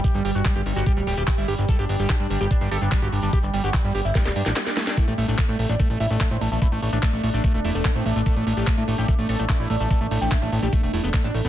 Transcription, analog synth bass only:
\new Staff \with { instrumentName = "Analog synth bass" } { \clef bass \time 4/4 \key g \mixolydian \tempo 4 = 146 r16 g,,16 g,,16 g,,16 r16 g,,16 g,,16 g,,16 r16 d,,16 d,,16 d,,16 r16 g,,16 g,,16 g,,16 | r16 g,,16 g,,16 g,,16 r16 g,16 g,,16 g,,16 r16 g,,16 g,,16 g,,16 r16 g,,16 g,,16 g,,16 | r16 g,,16 g,,16 g,,16 r16 g,,16 g,,16 g,,16 r16 d,,16 g,16 a,,16 r4 | r16 a,,16 a,,16 a,,16 r16 a,16 a,,16 a,,16 r16 a,,16 a,,16 a,,16 r16 a,,16 a,,16 a,,16 |
r16 a,,16 a,,16 a,,16 r16 a,,16 a,,16 a,,16 r16 e,,16 e,,16 e,,16 r16 a,,16 a,,16 a,,16 | r16 a,,16 a,,16 a,,16 r16 a,16 a,,16 a,,16 r16 a,,16 a,,16 a,,16 r16 a,,16 a,,16 a,,16 | r16 a,,16 a,,16 a,,16 r16 a,,16 a,,16 a,,16 r16 e,,16 e,,16 e,,16 r16 a,,16 a,,16 a,,16 | }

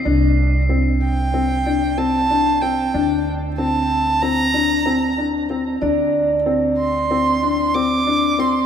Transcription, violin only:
\new Staff \with { instrumentName = "Violin" } { \time 9/8 \key c \dorian \tempo 4. = 62 r4. g''4. a''4 g''8~ | g''8 r8 a''4 bes''4. r4 | r4. c'''4. d'''4 c'''8 | }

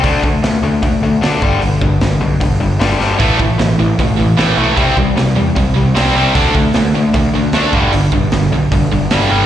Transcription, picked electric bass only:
\new Staff \with { instrumentName = "Picked electric bass" } { \clef bass \time 4/4 \key g \lydian \tempo 4 = 152 d,8 d,8 d,8 d,8 d,8 d,8 d,8 g,,8 | g,,8 g,,8 g,,8 b,,8 g,,8 g,,8 g,,8 g,,8 | a,,8 a,,8 a,,8 a,,8 a,,8 a,,8 a,,8 b,,8 | c,8 c,8 c,8 e,8 c,8 c,8 c,8 c,8 |
d,8 d,8 d,8 d,8 d,8 d,8 d,8 g,,8 | g,,8 g,,8 g,,8 b,,8 g,,8 g,,8 g,,8 g,,8 | }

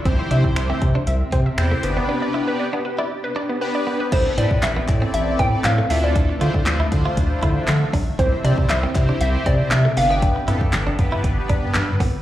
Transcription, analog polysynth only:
\new Staff \with { instrumentName = "Analog polysynth" } { \time 4/4 \key g \mixolydian \tempo 4 = 118 <c' e' g' c''>4. r4. <c' e' g' c''>8 <b d' g' b'>8~ | <b d' g' b'>4 r2 <b d' g' b'>8. r16 | <c' e' a' b'>8 <c' e' a' b'>8. r16 <c' e' a' d''>4. r8 <d' e' f' a'>8~ | <d' e' f' a'>8 <d' e' f' c''>8. r16 <d' e' f' c''>4. r4 |
<c' e' g' c''>8 <c' e' g' c''>8. r16 <c' e' g' c''>4. r8 <b d' g' b'>8~ | <b d' g' b'>8 <b d' g' a'>8. r16 <b d' g' b'>4. r4 | }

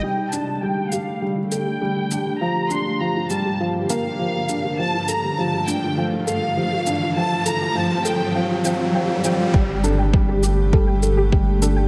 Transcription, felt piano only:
\new Staff \with { instrumentName = "Felt piano" } { \clef bass \time 4/4 \key g \minor \tempo 4 = 101 g8 d'8 g8 g'8 g8 a'8 g8 d'8 | f8 d'8 f8 g8 f8 bes8 f8 d'8 | f8 a'8 f8 d'8 f8 a'8 f8 d'8 | f8 a'8 f8 a'8 f8 f8 f8 f8 |
g8 d'8 g8 g'8 g8 a'8 g8 d'8 | }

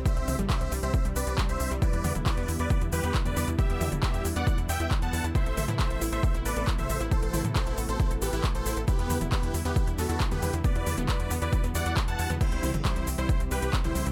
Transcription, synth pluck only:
\new Staff \with { instrumentName = "Synth pluck" } { \time 4/4 \key e \minor \tempo 4 = 136 g16 c'16 c'16 g16 c'16 c'16 g16 c'16 c'16 g16 c'16 c'16 g16 c'16 c'16 g16 | e'16 e'16 b16 e'16 e'16 b16 e'16 e'16 b16 e'16 e'16 b16 e'16 e'16 b16 e'16 | e'16 b16 e'16 e'16 b16 e'16 e'16 b16 e'16 e'16 b16 e'16 e'16 b16 e'16 e'16 | e'16 a'16 a'16 e'16 a'16 a'16 e'16 a'16 a'16 e'16 a'16 a'16 e'16 a'16 a'16 e'16 |
a'16 a'16 e'16 a'16 a'16 e'16 a'16 a'16 e'16 a'16 a'16 e'16 a'16 a'16 e'16 a'16 | e'16 b16 e'16 e'16 b16 e'16 e'16 b16 e'16 e'16 b16 e'16 r16 b16 e'16 e'16 | b16 e'16 e'16 b16 e'16 e'16 b16 e'16 e'16 b16 e'16 e'16 r16 e'16 e'16 b16 | c'16 g16 c'16 c'16 g16 c'16 c'16 g16 c'16 c'16 g16 c'16 c'16 g16 c'16 c'16 | }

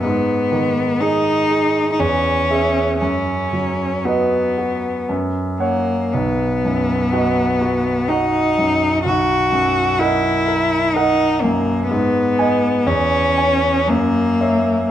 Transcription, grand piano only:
\new Staff \with { instrumentName = "Grand piano" } { \time 3/4 \key b \major \tempo 4 = 61 gis,8 dis8 <gis' dis''>8 gis'8 e,8 <gis' e''>8 | fis,8 fis8 <fis' b' dis''>8 fis'8 fis,8 <cis'' fis''>8 | b,,8 fis,8 <fis' dis'' fis''>8 fis'8 <fis' dis'' fis''>8 fis,8 | b,,8 fis,8 <ais' dis'' fis''>8 ais'8 <ais' dis'' fis''>8 fis,8 |
gis,8 <dis'' gis''>8 e,8 <cis'' gis''>8 fis,8 <cis'' e''>8 | }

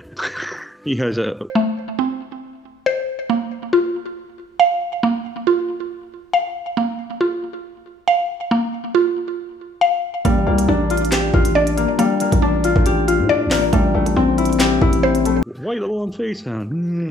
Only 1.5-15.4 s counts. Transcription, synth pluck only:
\new Staff \with { instrumentName = "Synth pluck" } { \time 4/4 \key bes \lydian \tempo 4 = 138 <a c' c''>4 c'2 c''4 | bes4 f'2 f''4 | bes4 f'2 f''4 | bes4 f'2 f''4 |
bes4 f'2 f''4 | bes4 d'2 d''4 | bes4 d'2 d''4 | a4 c'2 c''4 | }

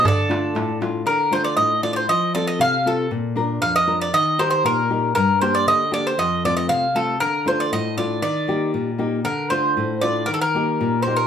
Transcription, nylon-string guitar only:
\new Staff \with { instrumentName = "Nylon-string guitar" } { \time 2/4 \key d \phrygian \tempo 4 = 117 d8 <a d' f'>8 a,8 <a d' f'>8 | d8 <a d' f'>8 a,8 <a d' f'>8 | f8 <c' f' a'>8 c8 <c' f' a'>8 | bes,8 <d' f' bes'>8 f,8 <d' f' bes'>8 |
ees8 <ees' g' bes'>8 bes,8 <ees' g' bes'>8 | g,8 <bes d' g'>8 d8 <bes d' g'>8 | f,8 <a c' f'>8 c8 <a c' f'>8 | d8 <a d' f'>8 a,8 <a d' f'>8 |
ees8 <bes ees' g'>8 bes,8 <bes ees' g'>8 | d8 <a d' f'>8 a,8 <a d' f'>8 | ees8 <bes ees' g'>8 bes,8 <bes ees' g'>8 | }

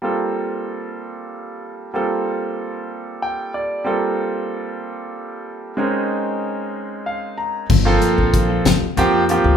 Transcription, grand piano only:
\new Staff \with { instrumentName = "Grand piano" } { \time 6/8 \key g \minor \tempo 4. = 63 << { r2. | r2 g''8 d''8 | r2. | r2 f''8 bes''8 |
r2. | } \\ { <g bes c' f' a'>2. | <g bes c' f' a'>2. | <g bes c' f' a'>2. | <aes c' des' ees' bes'>2. |
r16 <f bes c' a'>4~ <f bes c' a'>16 r8 <f bes c' g'>8 <f bes c' g'>8 | } >> }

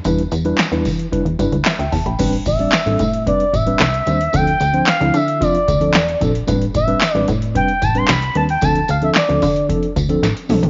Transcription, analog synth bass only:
\new Staff \with { instrumentName = "Analog synth bass" } { \clef bass \time 4/4 \key a \minor \tempo 4 = 112 e,8 e,8 r16 e,16 e8 r16 e,16 g,16 d,16 r16 d,16 e,16 bes,,16 | a,,8 a,,8 r16 a,,16 a,8. r16 a,,8 c,8 dis,8 | d,8 d,8 r16 d,16 d8. r16 d,8 e,8 bes,,8 | a,,8 a,,8 r16 a,,16 a,8. r16 a,,8 c,8 dis,8 |
d,8 d,8 r16 d,16 d8. r16 d,8 a,,16 r16 b,,16 bes,,16 | }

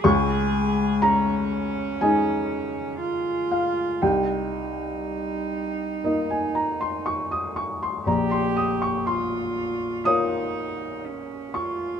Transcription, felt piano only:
\new Staff \with { instrumentName = "Felt piano" } { \time 4/4 \key bes \dorian \tempo 4 = 60 << { des'''4 bes''4 aes''4. f''8 | g''2~ g''16 aes''16 bes''16 c'''16 des'''16 ees'''16 des'''16 c'''16 | bes''16 c'''16 ees'''16 des'''16 c'''4 ees'''4. des'''8 | } \\ { des,2 <aes ees' ees''>2 | c,2 <bes ees' ees''>2 | bes,,2 <bes f' des''>2 | } >> }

